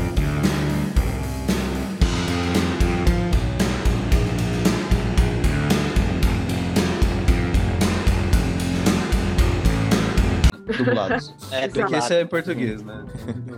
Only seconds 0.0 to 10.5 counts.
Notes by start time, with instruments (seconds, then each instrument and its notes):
0.17 picked electric bass D2, kick, open hi-hat
0.43 snare, open hi-hat
0.70 open hi-hat
0.96 picked electric bass C2, kick, open hi-hat
1.23 open hi-hat
1.48 snare, open hi-hat
1.75 open hi-hat
2.01 picked electric bass F2, kick, crash
2.15 snare
2.28 picked electric bass F2, ride
2.42 snare
2.55 snare, ride
2.80 picked electric bass F2, kick, ride
3.06 picked electric bass F3, kick, ride
3.32 picked electric bass B1, kick, ride
3.60 snare, ride
3.85 picked electric bass A#1, kick, ride
4.11 picked electric bass A#1, kick, ride
4.25 snare
4.38 ride
4.52 snare
4.65 snare, ride
4.90 picked electric bass A#1, kick, ride
5.17 picked electric bass A#1, kick, ride
5.44 picked electric bass D2, kick, ride
5.70 snare, ride
5.96 picked electric bass F1, kick, ride
6.22 picked electric bass F1, kick, ride
6.48 picked electric bass F1, ride
6.76 snare, ride
7.02 picked electric bass F1, kick, ride
7.28 picked electric bass F2, kick, ride
7.54 picked electric bass F1, kick, ride
7.81 snare, ride
8.06 picked electric bass F1, kick, ride
8.33 picked electric bass F1, kick, ride
8.60 ride
8.74 snare
8.86 snare, ride
9.12 picked electric bass F1, kick, ride
9.38 picked electric bass F1, kick, ride
9.64 picked electric bass A1, kick, ride
9.91 snare, ride
10.17 picked electric bass F1, kick, ride
10.44 picked electric bass G1, kick, crash